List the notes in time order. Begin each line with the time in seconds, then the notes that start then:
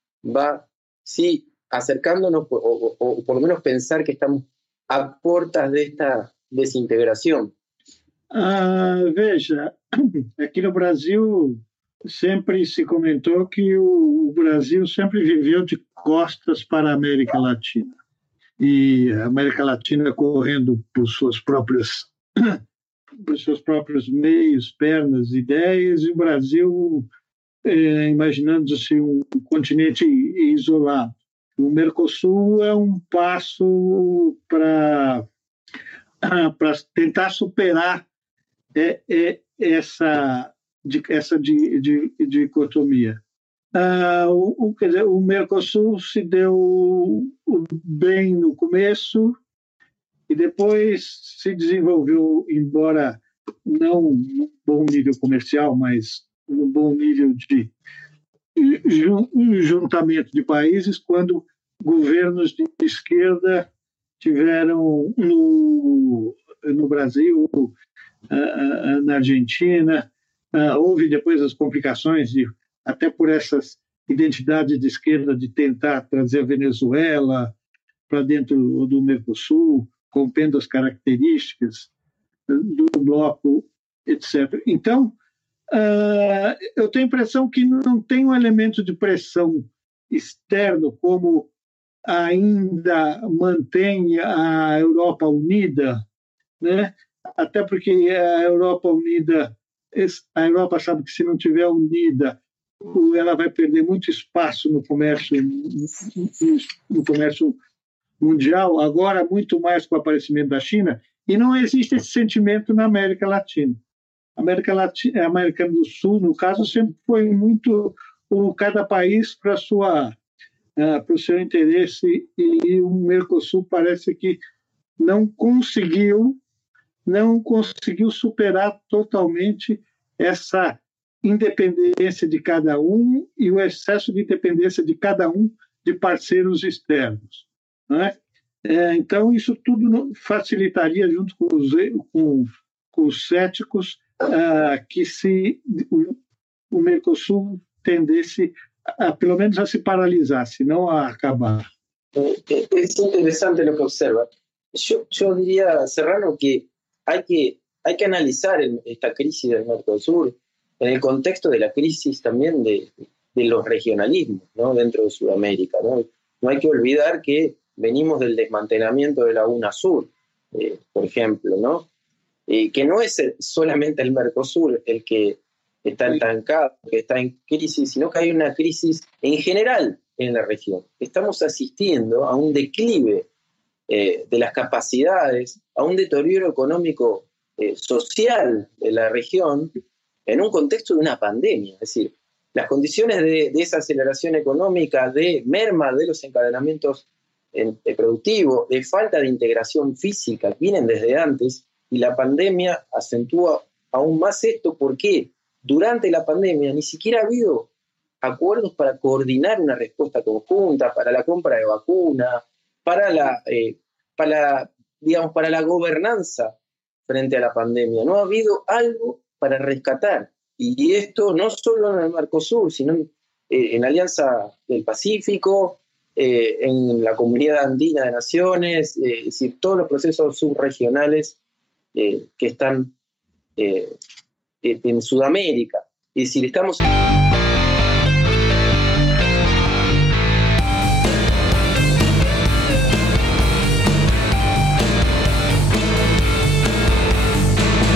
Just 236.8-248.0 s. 236.84 G1 G2 D3 G3 G5
237.07 G1 G2 D3
237.31 A#1 A#2 F3 A#3 D5
237.55 F1 F2 C3 F3
237.78 G1 G2 D3 G3 D5
238.01 G1 G2 D3
238.06 C5
238.25 A1 A2 E3 A3 A4
238.50 D5
238.72 G1 G2 D3 G3
238.96 G1 G2 D3
239.19 A#1 A#2 F3 A#3 C5
239.42 F1 F2 C3 F3 A#4
239.66 G1 G2 D3 G3
239.88 G1 G2 D3
240.11 A1 A2 E3 A3
240.58 G1 G2 D3 G3 G5, kick, open hi-hat
240.81 G1 G2 D3, open hi-hat
241.04 A#1 A#2 F3 A#3 D5, snare, open hi-hat
241.28 F1 F2 C3 F3, kick, open hi-hat
241.50 G1 G2 D3 D5, kick, open hi-hat
241.54 G3
241.75 G1 G2 D3 C5, open hi-hat
241.97 G1 G2 D3 A#4, snare, open hi-hat
242.20 A1 A2 E3 A3 D5, kick, open hi-hat
242.44 G1 G2 D3 G3, kick, open hi-hat
242.68 G1 G2 D3, open hi-hat
242.74 C5
242.90 A#1 A#2 F3 A#3 C5, snare, open hi-hat
243.14 F1 F2 C3 F3 A#4, kick, open hi-hat
243.36 G1 G2 D3 G3, kick, open hi-hat
243.61 G1 G2 D3, open hi-hat
243.84 G1 G2 D3, snare, open hi-hat
244.08 A1 A2 E3 A3, kick, open hi-hat
244.31 G1 G2 D3 G3 G5, kick, open hi-hat
244.55 G1 G2 D3, open hi-hat
244.78 A#1 A#2 F3 A#3 D5, snare, open hi-hat
245.00 F1 F2 C3 F3, kick, open hi-hat
245.23 G1 G2 D3 G3 D5, kick, open hi-hat
245.48 G1 G2 D3 A#4, open hi-hat
245.71 A1 A2 E3 A3 A4, open hi-hat
245.75 snare
245.97 open hi-hat
246.18 G1 G2 D3 G3, kick, open hi-hat
246.40 G1 G2 D3, open hi-hat
246.64 A#1 A#2 F3 A#3, snare, open hi-hat
246.87 F1 F2 C3 F3, kick, open hi-hat
247.09 G1 G2 D3 G3, kick, open hi-hat
247.33 G1 G2 D3, open hi-hat
247.57 A1 A2 E3 A3, snare
247.82 snare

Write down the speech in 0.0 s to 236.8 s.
va, sí, acercándonos, o, por lo menos pensar que estamos a portas de esta desintegração. Ah, veja, aqui no Brasil sempre se comentou que o Brasil sempre viveu de costas para a América Latina. E a América Latina correndo por suas próprias por seus próprios meios, pernas, ideias, e o Brasil é, imaginando-se um continente isolado. O Mercosul é um passo para para tentar superar é, é, essa essa dicotomia. Ah, o, dizer, o Mercosul se deu bem no começo, e depois se desenvolveu, embora não num bom nível comercial, mas num bom nível de juntamento de países, quando governos de esquerda tiveram no, no Brasil, na Argentina, Uh, houve depois as complicações de até por essas identidades de esquerda de tentar trazer a Venezuela para dentro do Mercosul, rompendo as características do bloco, etc. Então, uh, eu tenho a impressão que não tem um elemento de pressão externo como ainda mantém a Europa unida, né? até porque a Europa unida, a Europa sabe que se não tiver unida, ela vai perder muito espaço no comércio, no comércio mundial, agora muito mais com o aparecimento da China, e não existe esse sentimento na América Latina. A América, Latina, a América do Sul, no caso, sempre foi muito o cada país para sua uh, para o seu interesse e o Mercosul parece que não conseguiu não conseguiu superar totalmente essa independência de cada um e o excesso de independência de cada um de parceiros externos. Né? É, então, isso tudo facilitaria, junto com os, com, com os céticos, uh, que se o, o Mercosul tendesse, a, pelo menos, a se paralisar, se não a acabar. Es interesante lo que observa. Yo diría, Serrano, que hay que, hay que esta crisis del Mercosur en el contexto de la crisis también de, de los regionalismos ¿no? dentro de Sudamérica. ¿no? no hay que olvidar que venimos del desmantelamiento de la UNASUR, eh, por ejemplo, ¿no? Eh, que no es solamente el Mercosur el que está estancado, que está en crisis, sino que hay una crisis en general en la región. Estamos asistiendo a un declive eh, de las capacidades, a un deterioro económico eh, social de la región en un contexto de una pandemia. Es decir, las condiciones de, esa aceleración económica, de merma de los encadenamientos productivos, de falta de integración física, vienen desde antes y la pandemia acentúa aún más esto porque durante la pandemia ni siquiera ha habido acuerdos para coordinar una respuesta conjunta, para la compra de vacunas, para la, eh, digamos, para la gobernanza frente a la pandemia. No ha habido algo para rescatar. Y esto no solo en el Mercosur, sino en, eh, en Alianza del Pacífico, eh, en la Comunidad Andina de Naciones, es decir, todos los procesos subregionales que están en Sudamérica. Es decir, estamos